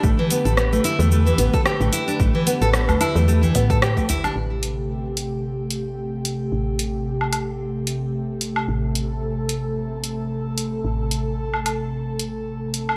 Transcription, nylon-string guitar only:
X:1
M:4/4
L:1/16
Q:"Swing 16ths" 1/4=111
K:Am
V:1 name="Nylon-string guitar"
A, E, B, A B, A, E A, A, E, B, A G A, E D | A, E, B, A B, A, E A, A, E, B, A G A, E D | z16 | z16 |
z16 | z16 |]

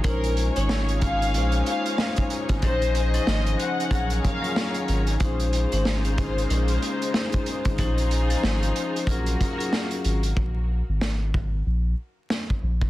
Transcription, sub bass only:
X:1
M:4/4
L:1/16
Q:"Swing 16ths" 1/4=93
K:Bbm
V:1 name="Sub bass" clef=bass
B,,,3 A,,,4- A,,, B,,,2 z4 z A,,, | B,,,4 A,,,2 z2 B,,,2 z4 A,,,2 | B,,,3 A,,,4- A,,, B,,,2 z4 z A,,, | B,,,4 A,,,2 z2 B,,,2 z4 A,,,2 |
[K:Abdor] B,,,3 A,,,4- A,,, B,,,2 z4 B,,,2 |]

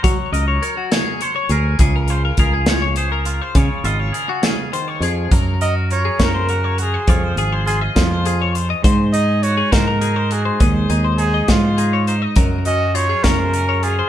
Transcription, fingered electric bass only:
X:1
M:6/8
L:1/16
Q:3/8=68
K:Db
V:1 name="Fingered electric bass" clef=bass
G, z D,,2 z6 =D,,2 | D,,4 D,,8 | D, z A,,,2 z6 F,,2 | G,,6 G,,6 |
F,,2 A,,,4 F,,6 | A,,6 A,,6 | E,,2 E,,4 A,,6 | G,,6 G,,6 |]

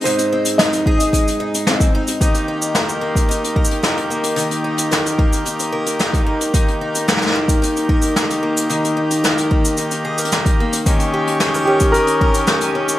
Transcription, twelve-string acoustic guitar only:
X:1
M:4/4
L:1/16
Q:1/4=111
K:Eb
V:1 name="Twelve-string acoustic guitar"
[A,,A,CEA]2 C2 E2 A2 A,2 E2 C2 E2 | E,2 E2 B2 B,2 E2 B2 E2 B,2 | E,2 E2 B2 B,2 E2 B2 E2 B,2 | E,2 E2 B2 B,2 E2 B2 E2 B,2 |
E,2 E2 B2 B,2 E2 A B E2 B,2 | E,2 G2 A B _D2 G2 B2 G2 D2 |]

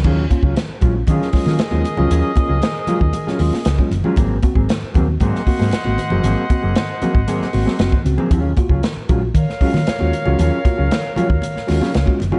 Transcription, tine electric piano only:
X:1
M:4/4
L:1/16
Q:1/4=116
K:Ebdor
V:1 name="Tine electric piano"
E, z [DF] z E, z [G,A,DF] [DF] E, z [G,A,DF] [DF] z [G,A,DF] E, [G,A,DF] | E, z [DF] z E, z [G,A,DF] [DF] E, z [G,A,DF] [DF] z [G,A,DF] E, [G,A,DF] | [A,,E,] z [CG] z [A,,E,] z [B,CG] [CG] [A,,E,] z [B,CG] [CG] z [B,CG] [A,,E,] [B,CG] | [A,,E,] z [CG] z [A,,E,] z [B,CG] [CG] [A,,E,] z [B,CG] [CG] [CG] [A,,E,] [CG] z |
E, z [FG] z E, z [A,DFG] [FG] E, z [A,DFG] [FG] z [A,DFG] E, [A,DFG] | E, z [FG] z E, z [A,DFG] [FG] E, z [A,DFG] [FG] z [A,DFG] E, [A,DFG] |]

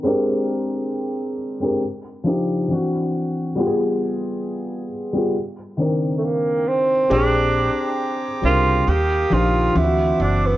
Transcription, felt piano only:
X:1
M:4/4
L:1/16
Q:"Swing 16ths" 1/4=68
K:Bbmix
V:1 name="Felt piano"
[A,CDGB]6 z [A,CDGB] z2 [F,DEG]2 [=E,CD^F]3 z | [G,=B,FGA]6 z [G,B,FA] z2 [E,CD_B]4- [E,CDB] z | [CDGA]4- [CDGA] z [G,CDB]2 z2 [F,DEG]2 [=E,CDF^F]3 z |]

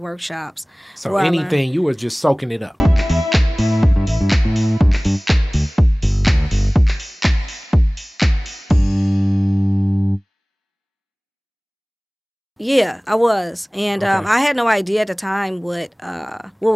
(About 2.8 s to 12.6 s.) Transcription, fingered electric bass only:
X:1
M:4/4
L:1/16
Q:"Swing 16ths" 1/4=123
K:Ador
V:1 name="Fingered electric bass" clef=bass
E,, z E,, z3 A,,2 G,, G,, A,,, G,, z A,,2 z | G,, z G,, z3 D,, z3 G,,,2 D,, z G,,, z | z16 | G,,12 z4 |
z16 |]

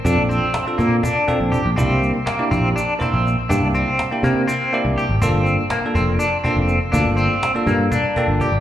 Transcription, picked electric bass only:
X:1
M:7/8
L:1/16
Q:1/4=122
K:Cmix
V:1 name="Picked electric bass" clef=bass
F,, B,,,2 z3 B,,2 z3 B,,, z B,,, | C,, C,,2 z3 B,,,2 z3 B,,,2 z | G,, C,,2 z3 C,2 z3 C,, z _A,,, | G,,, G,,,2 z3 F,,,2 z3 F,,,2 z |
D,, G,,,2 z3 G,,2 z3 G,,, z G,,, |]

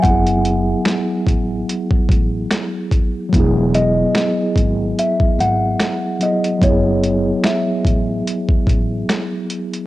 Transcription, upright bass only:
X:1
M:4/4
L:1/8
Q:"Swing 16ths" 1/4=73
K:F#dor
V:1 name="Upright bass" clef=bass
F,,,2 z A,,, z A,,, z2 | E,,,2 z G,,, z G,,, z2 | F,,,2 z A,,, z A,,, z2 |]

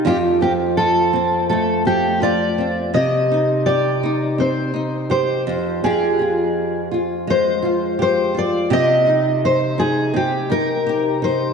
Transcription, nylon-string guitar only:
X:1
M:4/4
L:1/8
Q:1/4=83
K:Cm
V:1 name="Nylon-string guitar"
[F,,F] C F C =A, C F C | [C,G] E G E C E G F,, | [F,,G] F2 F A, F G F | [C,G] E2 E C E G E |]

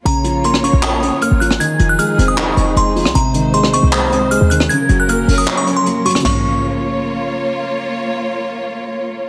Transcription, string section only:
X:1
M:4/4
L:1/8
Q:1/4=155
K:Bbm
V:1 name="String section"
[B,Fd]8 | [F,EA]8 | [A,Ec]8 | [G,DB]8 |
[B,Fd]8- | [B,Fd]8 |]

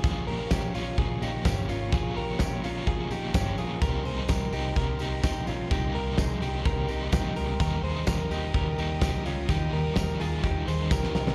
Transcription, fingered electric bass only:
X:1
M:4/4
L:1/8
Q:1/4=127
K:Bbdor
V:1 name="Fingered electric bass" clef=bass
B,,, B,,, B,,, B,,, B,,, B,,, G,,, A,,, | B,,, B,,, B,,, B,,, B,,, B,,, G,,, B,,, | C,, C,, C,, C,, C,, C,, B,,, B,,, | C,, C,, C,, C,, C,, C,, B,,, D,, |
E,, E,, z E,, E,, E,, C,, D,, | E,, E,, E,, E,, E,, E,, z C,, |]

